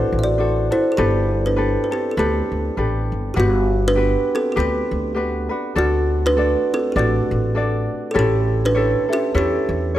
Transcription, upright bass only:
0.12 A1
0.98 G1
2.17 D2
2.52 D2
2.77 A1
3.12 G1
3.37 G1
4.57 D2
4.91 D2
5.76 D2
6.96 A1
7.31 A1
8.16 A1
9.35 E2
9.69 E2

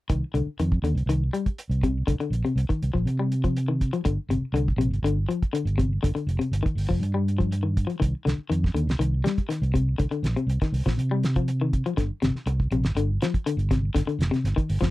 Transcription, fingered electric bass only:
0.10 C2
0.34 C2
0.47 muted fingered electric bass stroke
0.60 F2
0.83 D#2
0.95 C2
1.06 C2
1.70 C2
2.08 C2
2.30 A#1
2.56 C2
2.69 muted fingered electric bass stroke
2.83 C2
2.95 A#1
3.05 C3
4.05 G1
4.29 G1
4.53 C2
4.77 A#1
4.91 G1
5.02 G1
5.65 G1
6.03 G1
6.27 F1
6.51 G1
6.75 G1
6.91 F1
7.00 G2
8.01 C2
8.26 C2
8.38 muted fingered electric bass stroke
8.51 F2
8.74 D#2
8.87 C2
8.99 C2
9.62 C2
10.00 C2
10.23 A#1
10.47 C2
10.72 C2
10.86 A#1
10.97 C3
11.98 G1
12.22 G1
12.35 muted fingered electric bass stroke
12.46 C2
12.71 A#1
12.83 G1
12.95 G1
13.57 G1
13.95 G1
14.19 F1
14.44 G1
14.70 G1
14.82 F1

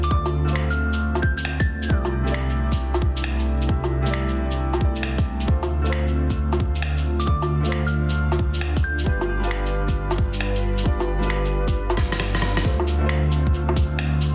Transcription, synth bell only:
0.04 D6
0.11 D6
0.70 F6
1.22 G6
1.37 G6
1.60 A6
7.20 D6
7.27 D6
7.87 F6
8.84 G6

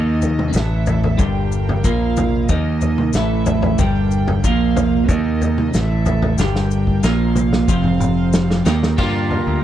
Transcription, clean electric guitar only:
Already playing: D#3 A#3 D#4
0.53 A2 E3 A3
1.18 G2 D3 G3
1.84 A#2 F3 A#3
2.49 D#3 A#3 D#4
3.15 A2 E3 A3
3.80 G2 D3 G3
4.44 A#2 F3 A#3
5.09 D#3 A#3 D#4
5.74 A2 E3 A3
6.39 G2 D3 G3
7.03 A#2 F3 A#3
7.68 F2 C3 F3
8.65 D#3 A#3 D#4
8.96 G2 D3 G3 A#3 D4 G4

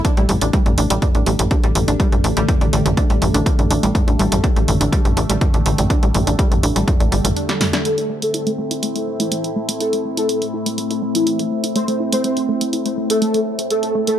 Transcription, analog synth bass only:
0.17 A1
0.29 A1
0.42 A1
0.66 A1
0.78 A1
0.90 A1
1.15 A1
1.27 A1
1.39 A1
1.64 A1
1.75 A1
1.88 A1
2.12 A1
2.24 A1
2.37 A1
2.61 A1
2.73 A1
2.86 A1
3.10 A1
3.22 A1
3.34 A1
3.59 A1
3.71 A1
3.83 A1
4.08 A1
4.20 A1
4.32 A1
4.56 A1
4.68 A1
4.81 A1
5.05 A1
5.17 A1
5.30 A1
5.54 A1
5.66 A1
5.78 A1
6.03 A1
6.15 A1
6.27 A1
6.52 A1
6.63 A1
6.76 A1
7.00 A1
7.12 G1
7.25 A1

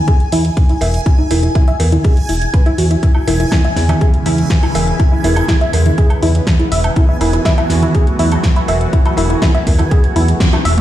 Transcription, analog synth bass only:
0.32 E2
0.81 E1
1.31 E1
1.80 E2
2.29 E1
2.78 E2
3.27 E1
3.77 E2
4.26 E2
4.75 E1
5.24 E1
5.73 E2
6.23 E2
6.72 E1
7.21 E1
7.70 E2
8.19 E2
8.68 E1
9.18 E1
9.67 E2
10.16 E2
10.65 E1

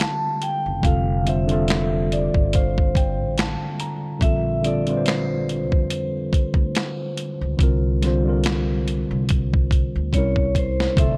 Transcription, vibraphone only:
0.00 A5
0.43 G5
0.84 F5
1.27 E5
2.12 D5
2.54 C5
4.22 E5
4.64 D5
5.06 C5
10.14 C#5
10.58 C5
10.99 E5

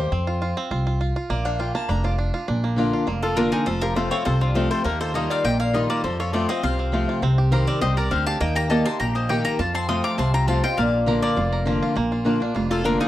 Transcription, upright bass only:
0.12 F2
0.71 C2
1.30 A#1
1.89 F1
2.48 A#1
3.08 F1
3.67 F1
4.26 C2
4.85 D#2
5.44 A#1
6.04 F2
6.63 C2
7.22 C2
7.82 C2
8.11 D2
8.41 D#2
9.00 A#1
9.59 F2
10.18 C2
10.78 A#1
11.37 F1
11.96 A#1
12.55 F1

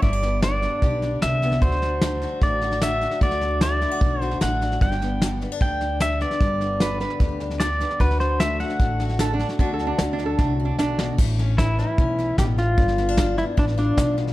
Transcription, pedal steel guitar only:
0.03 D5
0.43 D5
1.23 E5
1.62 C5
2.43 D5
2.83 E5
3.23 D5
3.62 D5
4.22 C5
4.42 F#5
4.82 G5
5.62 G5
6.02 E5
6.22 D5
7.60 D5
8.01 B4
8.20 C5
8.40 E5
8.60 F#5
11.58 E4
11.79 E4
12.39 G4
12.59 F4
13.38 E4
13.59 D4
13.79 D4

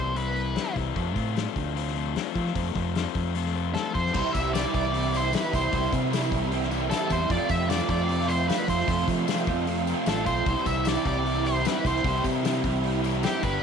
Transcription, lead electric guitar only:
Already playing: C5
0.18 B4
3.74 A4
3.94 C5
4.33 E5
4.54 D5
4.75 D5
5.17 C5
5.35 B4
5.55 C5
6.90 A4
7.12 C5
7.31 D5
7.50 E5
7.70 D5
7.90 D5
8.28 C5
8.48 B4
8.70 C5
10.09 A4
10.26 C5
10.66 E5
10.88 D5
11.07 D5
11.47 C5
11.66 B4
11.87 C5
13.24 G4
13.43 B4

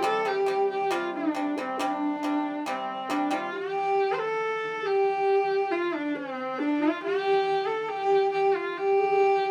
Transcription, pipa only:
0.03 C3 G3
0.25 C3 G3
0.46 C3 G3
0.91 C3 G3
1.35 C3 G3
1.58 C3 G3
1.79 C3 G3
2.23 C3 G3
2.66 C3 G3
3.10 C3 G3
3.31 C3 G3

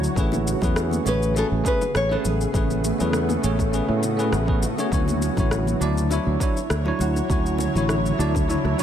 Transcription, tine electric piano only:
Already playing: F#3 D4 E4 C#5
0.16 A3 C#4 G#4 B4
0.61 A3 C#4 G#4 B4
1.05 A3 C#4 G#4 C#5
1.35 A3 C#4 G#4 B4
1.64 A3 C#4 G#4 B4
2.09 A3 C#4 G#4 B4
2.53 A3 C#4 G#4 B4
2.99 A3 C#4 G#4 B4
3.42 A3 C#4 G#4 C#5
3.72 A3 C#4 G#4 B4
4.17 A3 C#4 G#4 B4
4.46 A3 C#4 G#4 B4
4.77 A3 C#4 G#4 C#5
4.91 D3 F#3 E4 C#5
5.37 D3 F#3 E4 C#5
5.80 F#3 D4 E4 D5
6.10 F#3 D4 E4 C#5
6.40 F#3 D4 E4 C#5
6.85 F#3 D4 E4 C#5
7.29 D3 F#3 E4 C#5
7.75 D3 F#3 E4 C#5
8.18 F#3 D4 E4 D5
8.48 F#3 D4 E4 C#5
8.77 F#3 D4 E4

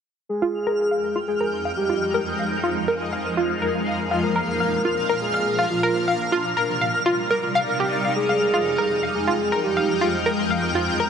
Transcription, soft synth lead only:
0.29 G#4
1.28 G#4
1.77 G4
4.23 A#4
5.21 G#4
5.70 F4
8.16 G#4
9.15 G#4
9.64 G4

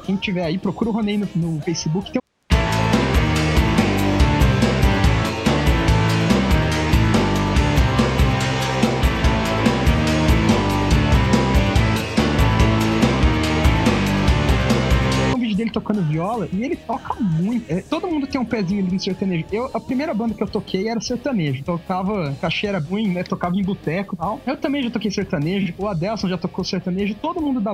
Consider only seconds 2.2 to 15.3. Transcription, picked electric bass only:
2.52 A1
2.93 C2
3.15 D#2
3.56 A1
3.78 G1
4.20 D2
4.41 C2
4.83 G2
5.04 A1
5.25 muted picked electric bass stroke
5.46 D2
5.67 A1
5.88 A1
6.30 C2
6.51 D#2
6.93 A1
7.14 G1
7.56 D2
7.77 C2
8.19 C2
9.03 A1
9.24 A1
9.67 C2
9.87 D#2
10.29 A1
10.50 G1
10.92 D2
11.12 C2
11.55 G2
11.76 A1
11.97 muted picked electric bass stroke
12.19 D2
12.39 A1
12.59 A1
13.02 C2
13.23 D#2
13.65 A1
13.87 G1
14.28 D2
14.49 C2
14.91 C2

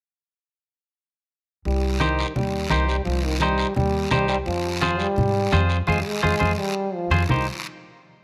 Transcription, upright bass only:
1.65 C2
2.36 D#2
2.71 C2
3.06 C2
3.77 D#2
4.12 C2
4.47 F2
5.18 G#2
5.53 F2
5.88 F2
6.24 F2
6.42 F2
7.10 F2
7.29 C2

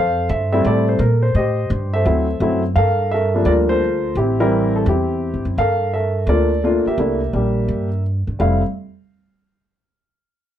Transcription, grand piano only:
Already playing: A4 C5 F5
0.30 E5
0.52 G3 A3 C4 E4 E5
0.66 A4 D5
0.89 C5
1.00 A#4
1.23 C5
1.36 G4 C5 D#5
1.94 A4 C5 E5
2.05 F#3 A3 C4 E4
2.41 F#3 A3 C4 E4
2.76 A4 A#4 F5
3.12 A4 A#4 E5
3.34 F3 G3 A#3 D4
3.46 F4 A#4 D5
3.69 F4 A4 C5
4.17 C4 E4 G4
4.40 E3 G3 C4 E4 G4 A#4
4.76 A4
4.89 C4 E4 G4
5.58 A4 A#4 F5
5.94 A4 A#4 E5
6.28 A3 A#3 D4 F4 A#4 D5
6.64 A3 A#3 D4 F4
6.87 G4 A#4 E5
6.99 A3 A#3 D4 E4
7.33 G3 A#3 D4 G4
8.39 G3 A3 C4 E4 F5

